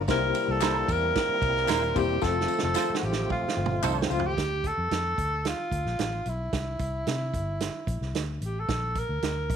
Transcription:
0.08 0.31 C2 loud
0.08 0.84 C3 medium
0.08 2.20 G3 medium
0.08 2.20 A#3 medium
0.08 0.87 A#3 medium
0.08 0.87 C4 medium
0.08 4.33 C4 medium
0.08 2.20 E4 medium
0.08 0.87 E4 medium
0.08 0.87 G4 medium
0.08 0.52 A#4 loud
0.08 0.87 C5 medium
0.08 kick loud
0.08 snare loud
0.08 ride medium
0.08 tambourine medium
0.34 ride medium
0.34 tambourine medium
0.48 0.82 C2 loud
0.48 0.93 A4 loud
0.61 0.75 E4 medium
0.61 0.75 A#4 medium
0.61 0.76 C5 loud
0.61 snare loud
0.61 clap medium
0.61 ride medium
0.61 tambourine loud
0.88 1.11 E2 loud
0.88 1.99 A#4 loud
0.88 kick loud
0.88 ride medium
0.88 tambourine medium
1.16 kick medium
1.16 snare loud
1.16 ride medium
1.16 tambourine soft
1.29 muted fingered electric bass stroke medium
1.42 1.65 C2 medium
1.42 kick loud
1.42 ride medium
1.42 tambourine soft
1.57 snare soft
1.68 1.92 D#1 medium
1.68 1.82 E4 medium
1.68 1.82 A#4 medium
1.68 1.82 C5 medium
1.68 snare loud
1.68 clap medium
1.68 ride medium
1.68 tambourine loud
1.95 2.19 E1 medium
1.95 2.15 A#3 medium
1.95 2.15 C4 medium
1.95 2.16 E4 medium
1.95 2.15 G4 medium
1.95 2.25 G4 loud
1.95 2.16 C5 medium
1.95 kick medium
1.95 ride medium
1.95 tambourine medium
2.22 2.45 F1 loud
2.22 4.35 F3 medium
2.22 4.35 A3 medium
2.22 3.01 C4 medium
2.22 3.01 F4 medium
2.22 4.35 F4 medium
2.22 3.01 A4 medium
2.22 2.63 A4 loud
2.22 kick loud
2.22 snare medium
2.22 tambourine medium
2.41 snare medium
2.48 tambourine medium
2.58 snare medium
2.63 2.74 F1 medium
2.63 2.99 A4 medium
2.75 2.89 F4 medium
2.75 2.90 A4 medium
2.75 2.90 C5 medium
2.75 snare medium
2.75 clap medium
2.75 tambourine loud
2.90 muted fingered electric bass stroke soft
2.95 3.06 F#4 medium
2.95 snare medium
3.03 3.26 A1 medium
3.03 3.30 G4 medium
3.03 tambourine medium
3.13 snare medium
3.30 4.07 F4 medium
3.30 kick medium
3.30 mid tom medium
3.44 muted fingered electric bass stroke soft
3.48 snare medium
3.57 3.79 G1 medium
3.66 mid tom loud
3.83 4.06 C2 loud
3.83 3.97 F4 medium
3.83 3.97 A4 medium
3.83 3.97 C5 loud
3.83 clap medium
3.83 floor tom medium
3.83 tambourine medium
4.02 snare loud
4.10 4.33 C#2 medium
4.10 4.30 C4 medium
4.10 4.30 F4 medium
4.10 4.28 F4 loud
4.10 4.30 C5 medium
4.10 tambourine medium
4.20 floor tom loud
4.26 4.68 G4 loud
4.37 4.71 D2 loud
4.37 kick medium
4.37 snare loud
4.37 closed hi-hat medium
4.64 5.49 A4 loud
4.64 kick medium
4.64 closed hi-hat medium
4.78 4.89 F2 medium
4.91 5.14 F2 medium
4.91 snare loud
4.91 closed hi-hat medium
5.18 5.52 D2 medium
5.18 kick medium
5.18 closed hi-hat medium
5.45 6.30 F4 medium
5.45 snare medium
5.45 closed hi-hat medium
5.72 5.83 D2 medium
5.72 kick medium
5.72 closed hi-hat medium
5.85 5.97 A#1 medium
5.85 snare soft
5.99 6.22 A1 medium
5.99 snare loud
5.99 closed hi-hat medium
6.26 6.49 B1 medium
6.26 8.16 E4 medium
6.26 closed hi-hat medium
6.53 6.76 C2 medium
6.53 kick medium
6.53 snare loud
6.53 closed hi-hat medium
6.79 7.03 C2 medium
6.79 kick medium
6.79 closed hi-hat medium
7.07 7.35 C3 loud
7.07 snare loud
7.07 closed hi-hat medium
7.33 7.68 G1 medium
7.33 kick medium
7.33 closed hi-hat medium
7.60 snare medium
7.60 closed hi-hat medium
7.87 7.99 A#1 medium
7.87 kick medium
7.87 closed hi-hat medium
8.01 8.13 C2 medium
8.01 snare soft
8.14 8.38 D2 medium
8.14 snare loud
8.14 closed hi-hat medium
8.41 8.64 A1 medium
8.41 8.61 G4 medium
8.41 closed hi-hat medium
8.59 9.00 A4 medium
8.69 9.03 A#1 loud
8.69 kick loud
8.69 snare loud
8.69 closed hi-hat medium
8.95 9.56 A#4 medium
8.95 kick medium
8.95 closed hi-hat medium
9.09 9.21 D2 medium
9.22 9.51 D2 medium
9.22 snare loud
9.22 closed hi-hat medium
9.50 9.56 A#1 medium
9.50 kick loud
9.50 closed hi-hat medium

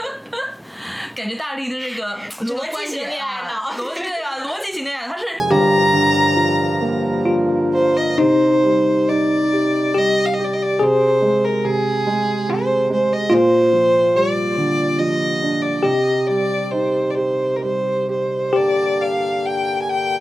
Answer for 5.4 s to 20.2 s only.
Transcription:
5.40 5.52 C3 medium
5.40 5.52 G#3 medium
5.40 5.53 C4 medium
5.40 5.58 G#4 loud
5.40 5.53 G#5 loud
5.50 8.15 G1 medium
5.50 8.15 G2 medium
5.50 8.16 G2 medium
5.50 8.16 F3 medium
5.50 7.31 G4 loud
5.50 8.16 A#4 medium
5.50 7.27 A#5 loud
5.93 7.69 D3 medium
6.36 8.15 F3 medium
6.81 8.15 A#3 soft
7.25 8.14 F4 medium
7.73 7.98 C5 medium
7.97 8.20 D#5 medium
8.18 10.76 C3 medium
8.18 9.91 D#4 medium
8.18 9.10 C5 medium
8.63 9.95 G3 soft
9.08 10.76 D#4 soft
9.08 9.99 D5 medium
9.52 10.38 G4 soft
9.94 10.78 G3 soft
9.94 10.82 G4 medium
9.94 10.27 D#5 loud
10.26 10.35 F5 medium
10.34 10.46 D#5 medium
10.39 10.79 G4 medium
10.44 10.55 D5 medium
10.53 10.64 D#5 medium
10.62 10.84 D5 medium
10.79 11.63 C3 medium
10.79 13.39 G#4 loud
10.79 11.46 C5 medium
11.22 12.05 G#3 medium
11.44 11.67 A#4 medium
11.64 12.47 C3 medium
11.64 12.51 G#4 medium
12.07 12.89 G#3 medium
12.49 13.29 C3 medium
12.49 12.91 C5 medium
12.90 13.30 G#3 soft
12.90 13.14 C5 medium
13.13 13.35 D#5 medium
13.30 15.79 A#2 medium
13.30 15.90 F4 medium
13.30 14.18 C5 loud
13.73 14.98 F3 soft
14.15 15.80 G3 medium
14.15 15.00 D5 medium
14.58 15.80 D3 medium
14.99 15.81 F3 medium
14.99 15.63 D#5 medium
15.42 15.83 D4 soft
15.62 15.85 D5 medium
15.83 18.50 C3 medium
15.83 18.04 G4 medium
15.83 16.28 D#5 medium
16.27 17.60 G3 soft
16.27 16.73 D5 medium
16.72 18.51 D#4 soft
16.72 17.12 C5 medium
17.10 17.17 D5 soft
17.15 18.07 G4 soft
17.15 17.58 C5 medium
17.56 17.64 A#4 soft
17.62 18.51 G3 soft
17.62 18.09 C5 medium
18.08 18.53 G4 soft
18.08 18.58 C5 medium
18.53 20.20 G2 medium
18.53 20.20 D3 medium
18.53 20.20 A#3 medium
18.53 20.20 G4 medium
18.53 19.03 D5 medium
19.01 19.47 F5 medium
19.46 19.81 G5 medium
19.82 19.91 G#5 medium
19.90 20.20 G5 medium

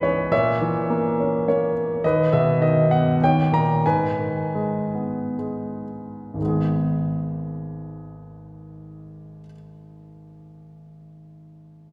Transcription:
0.00 0.29 C#2 soft
0.00 0.34 G#2 soft
0.00 0.34 C#3 soft
0.00 0.29 E3 soft
0.00 0.34 G#4 medium
0.00 0.35 B4 medium
0.00 0.03 C#5 medium
0.00 0.31 C#5 medium
0.00 0.35 D#5 medium
0.00 0.32 E5 medium
0.32 1.99 A#2 medium
0.32 1.47 C#5 medium
0.32 1.72 E5 medium
0.61 1.72 E3 soft
0.90 1.47 A#3 soft
1.20 2.02 C#4 soft
1.48 2.02 A#3 soft
1.48 2.00 C#5 medium
2.04 3.17 D#2 medium
2.04 2.87 B4 soft
2.04 2.33 D#5 medium
2.33 3.18 B2 soft
2.33 2.62 E5 medium
2.61 3.19 D#3 soft
2.61 2.89 D#5 medium
2.90 3.20 B3 soft
2.90 3.22 F#5 medium
3.21 3.83 D#2 soft
3.21 3.82 C#5 soft
3.21 3.51 G5 medium
3.52 3.83 A#2 soft
3.52 3.83 A#5 medium
3.85 6.37 G#2 soft
3.85 5.36 B4 soft
3.85 5.35 G#5 medium
4.19 5.84 D#3 soft
4.55 5.37 G#3 soft
4.95 6.37 B3 soft
5.39 6.37 G#3 soft
6.33 9.38 G#1 soft
6.33 9.40 D#2 soft
6.39 9.44 D#3 soft
6.39 9.46 G#3 soft
6.45 9.50 B3 soft
6.45 9.53 G#4 soft

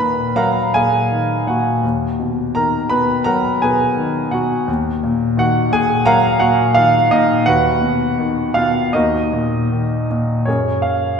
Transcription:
0.00 1.80 D#2 soft
0.00 0.74 A#2 soft
0.00 1.07 D#3 soft
0.00 0.37 A#4 medium
0.00 0.34 B4 medium
0.00 0.36 A#5 medium
0.00 0.37 B5 medium
0.36 1.80 F#3 medium
0.36 0.72 A#4 medium
0.36 0.71 F5 medium
0.36 0.71 F#5 medium
0.36 0.75 A#5 medium
0.74 1.45 A#2 soft
0.74 1.45 G#4 medium
0.74 1.45 F5 medium
0.74 1.50 G#5 medium
1.11 1.82 D#3 soft
1.47 1.83 A#2 soft
1.47 1.82 F#4 soft
1.47 1.81 F#5 medium
1.84 4.64 D#2 medium
2.20 2.90 B2 soft
2.55 3.94 D#3 medium
2.55 2.89 A#4 medium
2.55 2.88 A#5 medium
2.90 3.60 B2 medium
2.90 3.25 B4 medium
2.90 3.27 B5 medium
3.24 4.64 F#3 soft
3.24 3.60 A#4 medium
3.24 3.60 F#5 medium
3.24 3.59 A#5 medium
3.62 4.31 B2 medium
3.62 4.29 G#4 medium
3.62 4.29 B4 medium
3.62 4.34 G#5 medium
3.97 4.65 D#3 soft
4.31 4.67 B2 medium
4.31 4.66 F#4 medium
4.31 4.65 F#5 medium
4.68 7.43 D#2 medium
5.03 5.69 A#2 medium
5.37 6.71 D#3 medium
5.37 5.70 F#4 medium
5.37 5.73 F#5 medium
5.71 6.39 A#2 medium
5.71 6.04 G#4 medium
5.71 6.07 G#5 medium
6.05 7.42 F#3 medium
6.05 6.38 A#4 medium
6.05 6.38 F5 medium
6.05 6.38 F#5 medium
6.05 6.41 A#5 loud
6.40 7.10 A#2 medium
6.40 6.73 F#4 medium
6.40 6.76 F#5 medium
6.75 7.45 D#3 medium
6.75 7.09 F4 medium
6.75 7.12 F5 medium
7.11 7.45 A#2 medium
7.11 7.45 D#4 medium
7.11 7.48 D#5 medium
7.46 8.90 D#2 medium
7.46 8.53 F#4 medium
7.46 8.53 B4 medium
7.46 8.60 F#5 medium
7.81 8.55 B2 medium
8.19 8.92 D#3 medium
8.54 8.93 B2 medium
8.54 8.92 F4 medium
8.54 8.94 F5 medium
8.93 10.43 D#2 medium
8.93 10.06 D#4 medium
8.93 10.06 F#4 medium
8.93 10.06 A#4 medium
8.93 10.05 D#5 medium
9.33 10.09 A#2 medium
9.72 10.46 D#3 medium
10.10 10.46 A#2 medium
10.45 11.19 F#2 soft
10.45 11.19 G#4 soft
10.45 11.19 A#4 soft
10.45 10.85 C#5 medium
10.82 11.19 F5 medium

